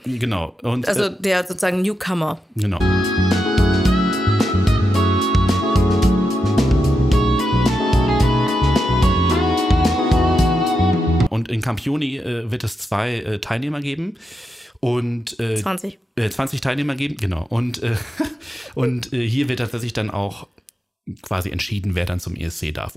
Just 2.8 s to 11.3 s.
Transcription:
Already playing: fingered electric bass F#2, tine electric piano A3 C#4 E4 F#4 G#4
2.80 lead electric guitar G#5
3.04 closed hi-hat
3.18 fingered electric bass F#2
3.31 lead electric guitar F#5, snare, closed hi-hat
3.44 tine electric piano A3 C#4 E4 F#4 G#4
3.58 fingered electric bass F#2, tine electric piano A3 C#4 E4 F#4 G#4, kick, closed hi-hat
3.72 snare
3.85 fingered electric bass F#3, lead electric guitar E5, kick, closed hi-hat
4.13 closed hi-hat
4.27 fingered electric bass G#2
4.40 lead electric guitar E5, snare, closed hi-hat
4.54 fingered electric bass F#2
4.67 fingered electric bass G#2, lead electric guitar D#5, kick, closed hi-hat
4.81 fingered electric bass G2
4.94 fingered electric bass F#2, tine electric piano A3 C#4 E4 F#4 G#4, lead electric guitar C#5, closed hi-hat
5.22 closed hi-hat
5.35 fingered electric bass F#2, kick
5.49 snare, closed hi-hat
5.62 tine electric piano A3 C#4 E4 F#4 G#4
5.75 fingered electric bass F#2, tine electric piano A3 C#4 E4 F#4 G#4, kick, closed hi-hat
5.90 snare
6.02 fingered electric bass F#3, kick, closed hi-hat
6.30 closed hi-hat
6.43 fingered electric bass G#2, snare
6.57 fingered electric bass C2, tine electric piano A#3 C4 D4 E4 G4, snare, closed hi-hat
6.71 fingered electric bass D2, kick
6.84 fingered electric bass C#2, closed hi-hat
6.98 fingered electric bass C2
7.11 fingered electric bass B1, tine electric piano A3 C#4 D#4 F#4 G#4, lead electric guitar C#5, kick, closed hi-hat
7.39 lead electric guitar B4, closed hi-hat
7.52 fingered electric bass B1
7.66 lead electric guitar A4, snare, closed hi-hat
7.79 tine electric piano A3 C#4 D#4 F#4 G#4
7.93 fingered electric bass B1, tine electric piano A3 C#4 D#4 F#4 G#4, kick, closed hi-hat
8.08 lead electric guitar G#4
8.20 fingered electric bass B2, lead electric guitar B4, kick, closed hi-hat
8.48 lead electric guitar B4, closed hi-hat
8.61 fingered electric bass C#2, snare
8.76 snare, closed hi-hat
8.89 fingered electric bass B1
9.02 fingered electric bass F#2, lead electric guitar C#5, kick, closed hi-hat
9.16 fingered electric bass F2
9.29 fingered electric bass E2, tine electric piano B3 D#4 E4 F#4 G4, lead electric guitar F#4, closed hi-hat
9.37 tine electric piano G#4
9.57 closed hi-hat
9.70 fingered electric bass E2, kick
9.85 snare, closed hi-hat
9.98 tine electric piano B3 D#4 E4 F#4 G#4
10.10 fingered electric bass E2, tine electric piano B3 D#4 E4 F#4 G#4, kick, closed hi-hat
10.39 fingered electric bass E3, kick, closed hi-hat
10.67 closed hi-hat
10.79 fingered electric bass F#2
10.93 high tom
11.07 fingered electric bass E2
11.20 fingered electric bass B1, mid tom

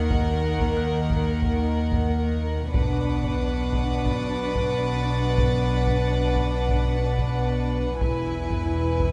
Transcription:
Already playing: synth drone D#2, double bass section D#2, cello section D#3, viola section A#3, violin section A#4 F#5
0.10 taiko
0.60 taiko
0.77 music box F#6
1.10 taiko
1.42 taiko
1.92 taiko
2.72 synth drone B1, double bass section B1, cello section B2, viola section D4, violin section B4 F#5 D6 D#6, taiko
3.24 taiko
3.73 taiko
4.06 violin section A6, taiko
4.55 taiko
5.38 taiko
5.87 taiko
6.36 taiko
6.69 taiko
7.19 taiko
7.99 double bass section E1, synth drone E2, cello section E2, viola section E4, violin section B4 G#5, taiko
8.50 taiko
9.00 taiko

